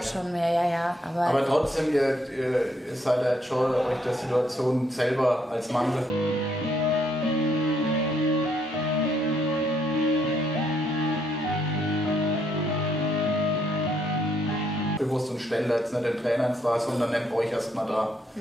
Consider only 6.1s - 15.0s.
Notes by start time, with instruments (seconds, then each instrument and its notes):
Already playing: distorted electric guitar G#2 D#3 G#3, soft synth lead B4
6.30 distorted electric guitar D#3 G#3
6.61 distorted electric guitar D#3 A#3 D#4, soft synth lead D#5
6.90 distorted electric guitar A#3 D#4
7.22 distorted electric guitar D#3 A#3 D#4, soft synth lead C#5
7.52 distorted electric guitar A#3 D#4
7.82 distorted electric guitar D#3 A#3 D#4, soft synth lead C#5
8.11 distorted electric guitar A#3 D#4, soft synth lead C#5
8.43 distorted electric guitar D#3 A#3 D#4, soft synth lead F#5
8.73 distorted electric guitar A#3 D#4, soft synth lead D#5
9.02 distorted electric guitar D#3 A#3 D#4, soft synth lead C#5
9.32 distorted electric guitar A#3 D#4
9.61 distorted electric guitar D#3 A#3 D#4
9.94 distorted electric guitar A#3 D#4
10.24 distorted electric guitar D#3 A#3 D#4
10.54 distorted electric guitar A#3 D#4, soft synth lead G#5
10.84 distorted electric guitar D#3 A#3 D#4
11.14 distorted electric guitar A#3 D#4
11.44 distorted electric guitar G#2 D#3 G#3, soft synth lead F#5
11.76 distorted electric guitar D#3 G#3
12.05 distorted electric guitar G#2 D#3 G#3, soft synth lead D#5
12.34 distorted electric guitar D#3 G#3, soft synth lead E5
12.65 distorted electric guitar G#2 D#3 G#3, soft synth lead D#5
12.95 distorted electric guitar D#3 G#3, soft synth lead D#5
13.25 distorted electric guitar G#2 D#3 G#3
13.55 distorted electric guitar D#3 G#3
13.85 distorted electric guitar G#2 D#3 G#3, soft synth lead F#5
14.17 distorted electric guitar D#3 G#3
14.47 distorted electric guitar G#2 D#3 G#3, soft synth lead G#5
14.78 distorted electric guitar D#3 G#3, soft synth lead G#5